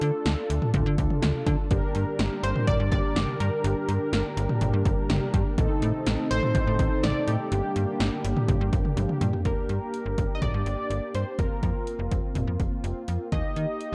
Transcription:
Already playing: D4 F4 A4
0.01 D3, closed hi-hat
0.26 D2, snare, closed hi-hat
0.50 D2, closed hi-hat
0.62 mid tom
0.74 D2, kick, closed hi-hat, mid tom
0.86 D3
0.98 D2, kick, closed hi-hat
1.10 mid tom
1.22 D2, snare, closed hi-hat, mid tom
1.47 D3, kick, closed hi-hat, cowbell
1.71 G1 D3 G3 A#3 D4 G4 A#4, kick, closed hi-hat
1.95 G2, closed hi-hat
2.19 G1, snare, closed hi-hat
2.43 G1 C5, closed hi-hat
2.56 mid tom
2.67 G1 D5, kick, closed hi-hat, mid tom
2.80 G2
2.92 G1 D5, kick, closed hi-hat
3.16 G1, snare, closed hi-hat, mid tom
3.40 G2 A#4, closed hi-hat
3.64 G1, closed hi-hat
3.89 G2, closed hi-hat
4.13 G1, snare, closed hi-hat
4.37 G1, closed hi-hat
4.49 mid tom
4.61 G1, closed hi-hat, mid tom
4.73 G2
4.85 G1, kick, closed hi-hat
5.09 G1, snare, closed hi-hat, mid tom
5.34 G2, kick, closed hi-hat
5.58 A1 C3 D#3 A3 C4 D#4 A4, kick, closed hi-hat
5.82 A2, closed hi-hat
6.06 A1, snare, closed hi-hat
6.31 A1 C5, closed hi-hat
6.43 mid tom
6.55 A1, kick, closed hi-hat, mid tom
6.67 A2
6.79 A1, kick, closed hi-hat
7.03 A1 D5, snare, closed hi-hat, mid tom
7.28 A2 G4, closed hi-hat
7.52 G1 D3 G3 A#3 D4 G4, closed hi-hat
7.76 G2, closed hi-hat
8.00 G1, snare, closed hi-hat
8.24 G1, closed hi-hat
8.37 mid tom
8.48 G1, kick, closed hi-hat, mid tom
8.61 G2
8.73 G1, kick, closed hi-hat
8.85 mid tom
8.97 G1, closed hi-hat, high tom
9.09 mid tom
9.21 G2, closed hi-hat, mid tom
9.33 floor tom
9.45 G1 A#3 D4 G4 A#4, kick, closed hi-hat
9.69 G2, closed hi-hat
9.94 closed hi-hat
10.06 G1
10.18 G1, kick, closed hi-hat
10.35 D#5
10.42 G1 D5, kick, closed hi-hat, mid tom
10.54 G2
10.66 G1, closed hi-hat
10.90 G1, closed hi-hat
11.15 G2 C5, closed hi-hat
11.39 F1 A#3 C4 F4 A#4, kick, closed hi-hat
11.63 F2, kick, closed hi-hat
11.87 closed hi-hat
11.99 F1
12.12 F1, kick, closed hi-hat
12.35 F1, closed hi-hat, mid tom
12.47 F2
12.60 F1, kick, closed hi-hat
12.84 F1, closed hi-hat
13.08 F2, closed hi-hat
13.32 D#2 A#3 D#4 G4 D#5, kick, closed hi-hat
13.56 D#3, closed hi-hat
13.81 closed hi-hat

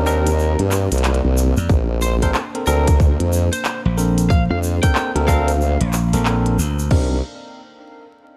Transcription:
Already playing: D#2 A#3 C4 D5
0.06 C4 D4 D#4 A#4, shaker
0.27 closed hi-hat, shaker
0.39 shaker
0.59 G2, closed hi-hat
0.71 clap, shaker
0.92 C2, closed hi-hat, shaker
0.98 closed hi-hat
1.04 clap, closed hi-hat, shaker
1.14 closed hi-hat
1.25 C2
1.37 shaker
1.57 F2, shaker
1.69 A#1 A#3 D4 C5, kick, shaker
2.02 C5, shaker
2.22 C4 D4 A4 A#4 C5, kick, closed hi-hat, shaker
2.34 clap, shaker
2.55 C4 D4 A4 A#4, closed hi-hat
2.67 D2 C4 D4 A4 A#4, shaker
2.87 kick, closed hi-hat, shaker
3.00 kick, shaker
3.20 F2, closed hi-hat
3.33 shaker
3.53 C5, closed hi-hat, shaker
3.65 clap, shaker
3.85 A#1
3.98 C4 D4 A4 A#4, shaker
4.18 closed hi-hat, shaker
4.30 F5, kick, shaker
4.50 F2 F5
4.63 shaker
4.83 C4 D4 A4 A#4 G5, kick, closed hi-hat, shaker
4.95 clap, shaker
5.15 D2 C4 D4 A4 A#4, closed hi-hat
5.28 C4 D4 A4 A#4 F5, kick, snare, shaker
5.48 closed hi-hat, shaker
5.61 shaker
5.81 A#1, closed hi-hat
5.93 clap, shaker
6.13 A#1 C4 D4 A4 A#4, closed hi-hat, shaker
6.25 C4 D4 A4 A#4, clap, shaker
6.46 closed hi-hat
6.58 D2, shaker
6.79 shaker
6.91 C2 C4 D4 D#4 A#4, kick, crash

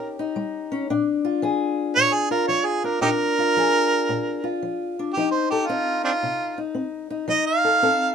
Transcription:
Already playing: A#2 C#4 D#4 G4 A#4
0.19 D#4
0.36 G3
0.72 C#4
0.90 A#2 D4
1.25 F4
1.42 F3 G#4
1.96 A#2 C#5
2.14 G#4
2.31 F4 A#4
2.48 F3 C#5
2.66 G#4
2.84 D4 A#4
3.01 A#2 D4 D#4 G4 A#4
3.39 F4
3.57 F3 G#4
4.09 A#2
4.44 F4
4.63 F3
4.99 D4
5.14 F3 D#4 G4
5.32 C5
5.51 G4 A4
5.67 C4 D#4 F4
6.04 C4 D4 F4
6.23 C3
6.58 D#4
6.75 C4
7.10 D#4
7.28 F3 D#4 D#5
7.47 F5
7.65 A4
7.82 C4 A4

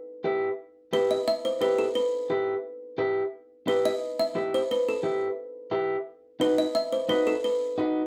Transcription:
Already playing: B4
0.24 E4 G4 B4
0.93 E4 G4 B4
1.11 D#5
1.28 E5
1.45 C5
1.61 E4 G4 B4
1.79 A4
1.95 B4
2.30 E4 G4 B4
2.98 E4 G4 B4
3.67 E4 G4 B4
3.85 D#5
4.19 E5
4.35 E4 G4 B4
4.54 C5
4.71 B4
4.89 A4
5.03 E4 G4 B4
5.71 E4 G4 B4
6.40 D#4 F#4 B4
6.58 D#5
6.75 E5
6.92 C5
7.09 D#4 F#4 B4
7.27 A4
7.44 B4
7.78 D#4 F#4 B4

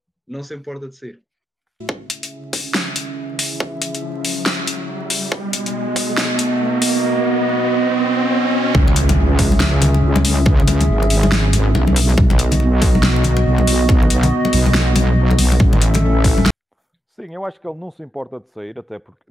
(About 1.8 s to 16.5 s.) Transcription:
1.89 C#4 G#4 E5, kick, riser
2.10 closed hi-hat
2.23 closed hi-hat
2.53 kick, open hi-hat
2.74 snare
2.96 closed hi-hat
3.39 open hi-hat
3.60 kick
3.82 closed hi-hat
3.95 closed hi-hat
4.25 open hi-hat
4.46 snare
4.67 closed hi-hat
5.10 open hi-hat
5.32 B3 F#4 D#5, kick
5.53 closed hi-hat
5.66 closed hi-hat
5.96 kick, open hi-hat
6.17 snare
6.39 closed hi-hat
6.82 open hi-hat
8.75 C#2 C#4 G#4 E5, kick, impact, high conga
8.88 muted conga, low conga
8.96 closed hi-hat
9.09 closed hi-hat, muted conga, high conga, low conga
9.39 kick, open hi-hat, muted conga
9.52 high conga
9.60 snare, muted conga
9.82 closed hi-hat, high conga, low conga
9.94 muted conga
10.03 C#2
10.16 muted conga, high conga
10.25 open hi-hat
10.46 kick, muted conga, high conga
10.60 low conga
10.67 closed hi-hat, muted conga
10.80 closed hi-hat, high conga, low conga
10.89 G#1
11.03 muted conga
11.10 open hi-hat
11.23 muted conga, high conga
11.32 snare
11.53 closed hi-hat, muted conga, high conga
11.75 B1, muted conga
11.87 high conga
11.96 open hi-hat
12.10 muted conga
12.17 B1 B3 F#4 D#5, kick, high conga
12.30 muted conga, low conga
12.39 closed hi-hat
12.51 closed hi-hat, high conga, low conga
12.60 muted conga
12.82 kick, open hi-hat, muted conga
12.95 high conga
13.03 snare
13.16 muted conga
13.24 closed hi-hat, high conga, low conga
13.37 muted conga
13.46 B1
13.58 high conga
13.67 open hi-hat, muted conga
13.89 kick, muted conga, high conga
14.03 low conga
14.10 closed hi-hat
14.23 closed hi-hat, muted conga, high conga, low conga
14.45 muted conga
14.53 B1, open hi-hat
14.66 high conga
14.74 snare, muted conga
14.96 closed hi-hat, muted conga, high conga
15.31 muted conga, high conga
15.39 B1, open hi-hat
15.52 muted conga
15.60 A1 C#4 A4 E5, kick, high conga
15.73 muted conga, low conga
15.81 closed hi-hat
15.94 closed hi-hat, muted conga, high conga, low conga
16.24 kick, open hi-hat, muted conga
16.38 high conga
16.46 snare, muted conga

